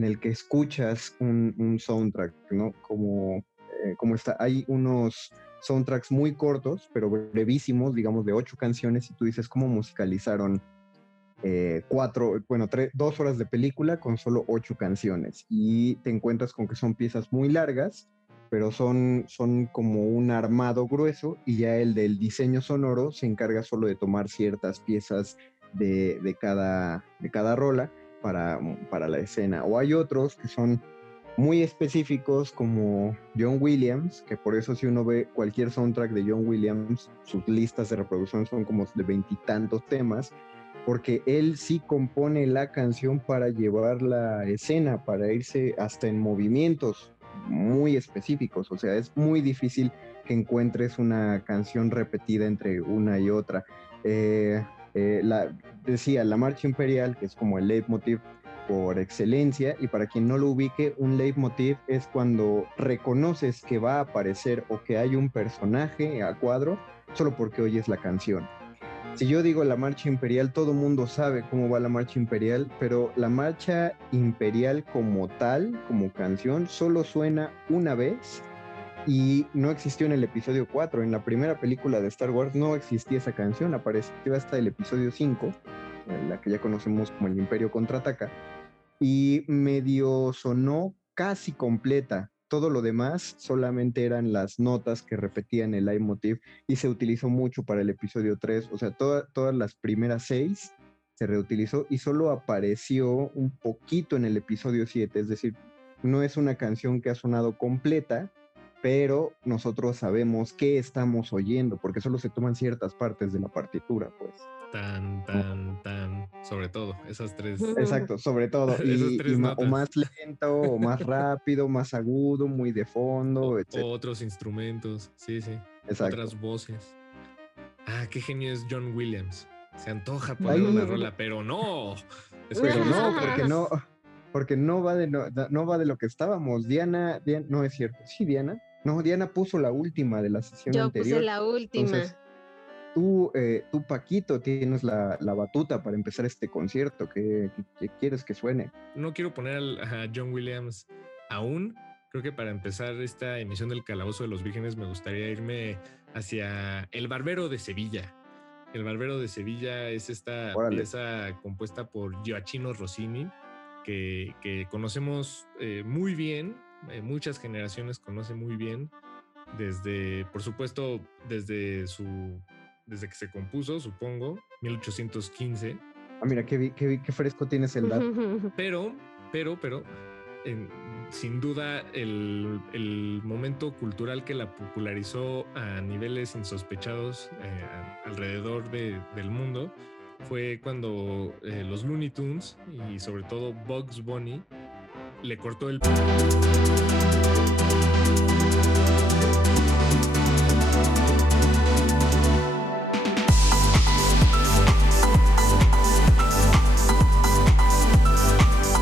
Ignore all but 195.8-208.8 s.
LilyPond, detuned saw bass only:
\new Staff \with { instrumentName = "Detuned saw bass" } { \clef bass \time 4/4 \key g \major \tempo 4 = 129 e,1~ | e,1 | d,1~ | d,2 r2 |
g,,8 g,,8. g,,4 g,,8. g,,8. g,,16 | g,,8 g,,8. g,,4 g,,8. g,,8. g,,16 | g,,8 g,,8. g,,4 g,,8. g,,8. g,,16 | }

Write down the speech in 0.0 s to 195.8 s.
el que escuchas un, un soundtrack, ¿no? Como, eh, como está, hay unos soundtracks muy cortos, pero brevísimos, digamos de ocho canciones y tú dices cómo musicalizaron eh, cuatro, bueno, dos horas de película con solo ocho canciones y te encuentras con que son piezas muy largas, pero son, son como un armado grueso y ya el del diseño sonoro se encarga solo de tomar ciertas piezas de, de cada, de cada rola para, para la escena. O hay otros que son muy específicos como John Williams, que por eso si uno ve cualquier soundtrack de John Williams, sus listas de reproducción son como de veintitantos temas, porque él sí compone la canción para llevar la escena, para irse hasta en movimientos muy específicos, o sea, es muy difícil que encuentres una canción repetida entre una y otra. Eh, eh, la, decía, la marcha imperial, que es como el leitmotiv por excelencia, y para quien no lo ubique, un leitmotiv es cuando reconoces que va a aparecer o que hay un personaje a cuadro solo porque oyes la canción. Si yo digo la marcha imperial, todo mundo sabe cómo va la marcha imperial, pero la marcha imperial como tal, como canción, solo suena una vez y no existió en el episodio 4. En la primera película de Star Wars no existía esa canción, apareció hasta el episodio 5, la que ya conocemos como el Imperio contraataca, y medio sonó casi completa. Todo lo demás solamente eran las notas que repetían el leitmotiv y se utilizó mucho para el episodio 3. O sea, toda- todas las primeras seis se reutilizó y solo apareció un poquito en el episodio 7. Es decir, no es una canción que ha sonado completa, pero nosotros sabemos qué estamos oyendo, porque solo se toman ciertas partes de la partitura, pues. Tan, tan, tan, sobre todo, esas tres. Exacto, sobre todo. Esas Y, tres y o más lento, o más rápido, más agudo, muy de fondo, o- etc. otros instrumentos, sí, sí. Exacto. Otras voces. Ah, qué genio es John Williams. Se antoja poner una rola, pero no. Es Pero no, porque no, porque no va de no, no va de lo que estábamos. Diana, Diana, no es cierto. Sí, Diana. No, Diana puso la última de la sesión Yo anterior. puse la última. Entonces, tú, eh, tú, Paquito, tienes la, la batuta para empezar este concierto. ¿Qué, qué- qué quieres que suene? no quiero poner al- a John Williams aún. Creo que para empezar esta emisión del Calabozo de los Vírgenes me gustaría irme hacia El Barbero de Sevilla. El Barbero de Sevilla es esta Órale. pieza compuesta por Gioacchino Rossini, que, que conocemos eh, muy bien, eh, muchas generaciones conocen muy bien, desde, por supuesto, desde su desde que se compuso, supongo, 1815. Ah, mira, qué, vi- qué, fresco tienes el dato. Pero, pero, pero, en- sin duda, el, el momento cultural que la popularizó a niveles insospechados eh, a- alrededor de- del mundo fue cuando eh, los Looney Tunes y sobre todo Bugs Bunny le cortó el